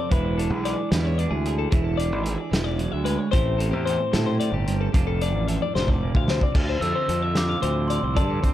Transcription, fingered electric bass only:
0.11 E1
0.50 B1
0.91 E2
1.31 D2
1.72 E1
2.12 G#1
2.52 E1
2.93 D2
3.33 A1
3.73 E2
4.14 A2
4.52 G1
4.94 F1
5.35 A1
5.76 F1
6.15 D2
6.55 D2
6.81 F2
7.08 F2
7.63 D2
8.03 C2
8.17 G2
8.44 D2

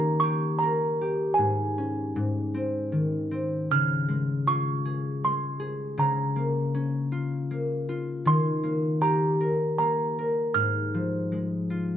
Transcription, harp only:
Already playing: D#3 A#3 C#4 F4 G4
0.23 G4
0.63 A#4
1.01 G4
1.38 G#2
1.78 C#4
2.16 G#2
2.54 C4
2.92 D#3
3.31 C4
3.71 C#3
4.08 G#3
4.47 F4
4.85 G#4
5.24 G#3
5.60 G#4
5.98 C#3
6.36 A#3
6.75 C#4
7.12 F4
7.51 A#3
7.89 F4
8.25 D#3
8.63 A#3
9.01 G4
9.41 A#4
9.79 A#3
10.19 A#4
10.54 G#2
10.94 F3
11.32 G#3
11.70 F4

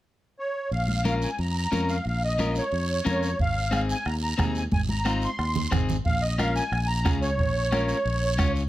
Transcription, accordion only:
0.39 C#5
0.73 F5
1.07 F5
1.23 G#5
1.40 A#5
1.57 A#5
1.90 F5
2.08 F5
2.24 D#5
2.58 C#5
3.07 C#5
3.41 F5
3.75 F5
3.91 G#5
4.07 A#5
4.23 A#5
4.57 G#5
4.73 G#5
4.90 A#5
5.24 C6
6.06 F5
6.22 D#5
6.39 F5
6.55 G#5
6.87 A#5
7.22 C#5

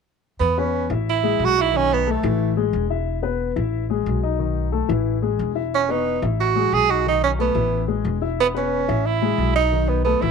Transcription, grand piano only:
0.58 B3 B4
0.91 E4 E5
1.23 G#3 G#4
1.57 D#4 D#5
1.73 D#3 D#4
2.07 A3 A4
2.24 E3 E4
2.57 G#3 G#4
2.90 E4 E5
3.22 B3 B4
3.56 E4 E5
3.90 G#3 G#4
4.23 D#4 D#5
4.39 D#3 D#4
4.72 A3 A4
4.88 E3 E4
5.22 G#3 G#4
5.55 E4 E5
5.89 B3 B4
6.22 E4 E5
6.55 G#3 G#4
6.89 D#4 D#5
7.06 D#3 D#4
7.39 A3 A4
7.55 E3 E4
7.88 G#3 G#4
8.22 E4 E5
8.54 B3 B4
8.88 E4 E5
9.22 G#3 G#4
9.54 D#4 D#5
9.72 D#3 D#4
10.06 A3 A4
10.22 E3 E4

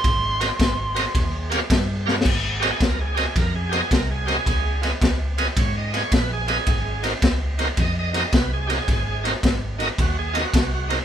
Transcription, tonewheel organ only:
0.40 F#4 A#4 C5 D#5
0.95 F#4 A#4 C5 D#5
1.50 G4 A#4 C#5 F5
2.06 G4 A#4 C#5 F5
2.60 F#4 G4 A#4 C5 D#5
2.64 G#4
2.83 A#4
3.01 G#4
3.15 F#4 G4 A#4 C5 D#5
3.19 G#4
3.37 A#4
3.56 G#4
3.69 F#4 G4 A#4 C5 D#5
3.74 G#4
3.93 A#4
4.11 G#4
4.26 F#4 G4 G#4 A#4 C5 D#5
4.82 F4 G#4 B4 D#5
5.38 F4 G#4 B4 D#5
5.59 C#5
5.77 D#5
5.93 F4 G#4 B4 D#5
5.97 C#5
6.15 B4
6.33 G#4
6.48 F4 G4 G#4 B4 D#5
6.52 G#4
7.03 D#4 F#4 A#4 C5
7.58 D#4 F#4 A#4 C5
7.79 D#5
7.99 D#5
8.13 D#4 F#4 A#4 C5 D#5
8.35 B4
8.53 G#4
8.67 D#4 F#4 G4 A#4 C5
8.72 G#4
9.24 D#4 F#4 A#4 C5
9.79 D#4 F#4 A#4 D#5
10.01 F#4
10.19 G#4
10.33 D#4 F4 F#4 A#4 D#5
10.38 F#4
10.74 F#4
10.89 D#4 F#4 A#4 C5

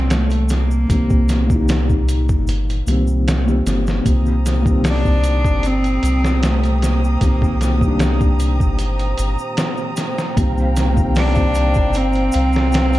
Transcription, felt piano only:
Already playing: A#2 D#3 G3 C4
0.88 A#2 D#3 G3
0.93 C4
1.47 A#2 D#3
1.52 G3 D#4
2.87 A#2 D#3 G3
2.91 C4
3.46 A#2 D#3 G3
3.50 C4
4.04 A#2 D#3 G3
4.09 C4
4.61 A#2 D#3
4.67 G3 C4
7.20 A#2 D#3 G3
7.25 C4
7.78 A#2 D#3
7.84 G3 D4
10.36 A#2 D#3 G3 C4
10.93 A#2 D#3
10.99 G3 C4

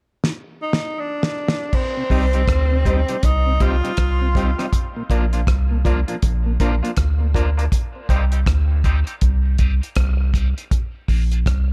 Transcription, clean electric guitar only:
2.10 G3 C4 D#4 G4
2.34 G3 C4 D#4 G4
2.86 G3 C4 D#4 G4
3.09 G3 C4 D#4 G4
3.61 G3 C4 D#4 G4
3.84 G3 C4 D#4 G4
4.35 G3 C4 D#4 G4
4.58 G3 C4 D#4 G4
5.10 F3 A#3 D4 F4
5.33 F3 A#3 D4 F4
5.85 F3 A#3 D4 F4
6.08 F3 A#3 D4 F4
6.60 F3 A#3 D4 F4
6.83 F3 A#3 D4 F4
7.34 F3 A#3 D4 F4
7.57 F3 A#3 D4 F4
8.09 G3 C4 D#4 G4
8.32 G3 C4 D#4 G4
8.84 G3 C4 D#4 G4
9.07 G3 C4 D#4 G4
9.59 G3 C4 D#4 G4
9.81 G3 C4 D#4 G4
10.33 G3 C4 D#4 G4
10.57 G3 C4 D#4 G4
11.08 F3 A#3 D4 F4
11.32 F3 A#3 D4 F4

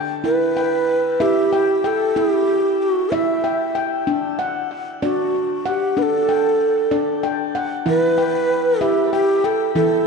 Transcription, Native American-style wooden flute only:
0.26 B4
1.22 G4
1.86 A4
2.17 G4
2.82 F#4
3.14 E5
5.03 F#4
5.68 G4
5.98 B4
6.02 A4
7.89 B4
8.82 G4
9.13 G4
9.45 A4
9.76 A4

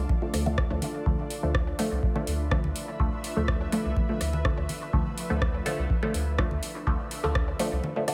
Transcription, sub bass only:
0.34 D2
0.71 D2
1.06 D2
1.43 D2
1.91 C2
2.27 D2
2.64 D2
3.00 D2
3.37 D2
3.85 C2
4.21 D2
4.58 D2
4.93 D2
5.30 D2
5.79 C2
6.14 D2
6.51 D2
6.87 D2
7.24 D2
7.72 C2

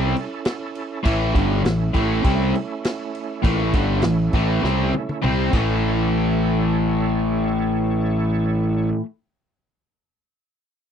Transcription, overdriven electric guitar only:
Already playing: C3 G3 C4
1.03 A2 E3 A3
1.34 G2 D3 G3
1.64 A2 E3
1.93 A2 E3 A3
2.23 C3 G3 C4
3.42 A2 E3 A3
3.74 G2 D3 G3
4.04 A2 E3
4.34 A2 E3 A3
4.63 C3 G3 C4
5.22 C3 G3 C4
5.51 A2 E3
5.55 A3

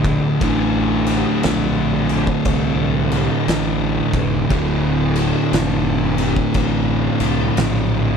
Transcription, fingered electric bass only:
Already playing: A#1
0.41 A1
1.44 A#1
2.45 C2
3.48 A1
4.13 F1
4.50 D1
5.52 F1
6.55 A1
7.20 C2
7.57 A#1

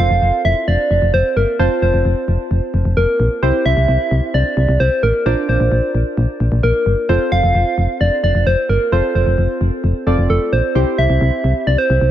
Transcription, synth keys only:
Already playing: C4 F4 A4 C5
1.59 C4 F4 C5 A5
3.43 C4 E4 G4 C5
5.26 D4 F4 A#4 D5
7.09 C4 F4 A4 C5
8.92 C4 F4 A4 C5
10.07 C4 F4 A4 D5
10.75 C4 E4 G4 C5

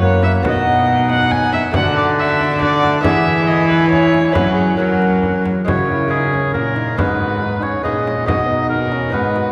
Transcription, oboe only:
0.02 F#5
0.45 F#5
1.74 F#5
2.62 F#5
3.05 G#5
4.35 F#5
4.78 F#5
5.67 C#5
6.10 G#4
6.54 A#4
6.98 B4
7.63 C#5
7.84 D#5
8.27 D#5
8.69 A#4
9.14 B4

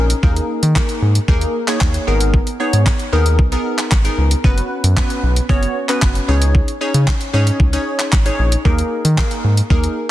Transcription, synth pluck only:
Already playing: C#4 D#4 G#4 A#4
0.23 A#3 D#4 G#4 A#4
0.75 A#3 D#4 G#4 A#4
1.28 A#3 D#4 G#4 A#4
1.68 A#3 D#4 G#4 C#5
2.07 B3 D#4 G#4 A#4
2.60 B3 D#4 G#4 C#5
3.12 B3 D#4 G#4 A#4
3.52 B3 D#4 G#4 A#4
4.04 B3 D#4 G#4 A#4
4.44 B3 C#4 F#4 B4
4.97 B3 C#4 F#4 B4
5.49 B3 C#4 F#4 C#5
5.89 B3 C#4 F#4 B4
6.28 C#4 D#4 G#4 C#5
6.81 C#4 D#4 G#4 C#5
7.33 C#4 D#4 G#4 C#5
7.73 C#4 D#4 G#4 C#5
8.25 C#4 D#4 G#4 C#5
8.65 A#3 D#4 G#4 A#4
9.18 A#3 D#4 G#4 A#4
9.70 A#3 D#4 G#4 A#4

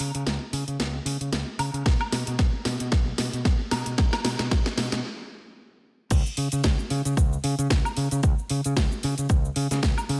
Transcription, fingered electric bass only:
0.15 C#3
0.26 C#2
0.53 C#3
0.68 C#3
0.79 C#2
1.05 C#3
1.21 C#3
1.32 C#2
1.59 C#3
1.74 C#3
1.86 B1
2.12 B2
2.27 B2
2.39 B1
2.65 B2
2.80 B2
2.92 B1
3.19 B2
3.33 B2
3.45 B1
3.72 B2
3.86 B2
3.98 B1
4.25 B2
4.39 B2
4.51 B1
4.78 B2
4.92 B2
6.11 C#2
6.38 C#3
6.53 C#3
6.64 C#2
6.90 C#3
7.05 C#3
7.17 C#2
7.44 C#3
7.59 C#3
7.70 C#2
7.97 C#3
8.12 C#3
8.23 C#2
8.50 C#3
8.66 C#3
8.76 C#2
9.04 C#3
9.18 C#3
9.30 C#2
9.56 C#3
9.71 C#3
9.83 C#2
10.09 C#3

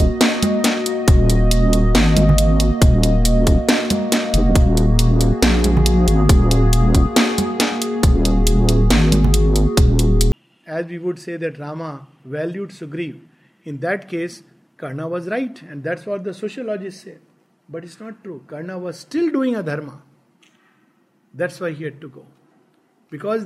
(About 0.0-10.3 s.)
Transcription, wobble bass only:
Already playing: D#1
1.08 D#1
1.95 G#1
2.82 D#1
4.34 F1
4.47 D#1
4.56 D#1
5.42 A#1
6.08 G#1
6.29 D#1
8.03 D#1
8.90 G#1
9.77 D#1

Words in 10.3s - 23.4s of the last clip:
as we would say that Rama valued Sugriv, in that case, Karna was right, and that's what the sociologists say. But it's not true. Karna was still doing a dharma. That's why he had to go. Because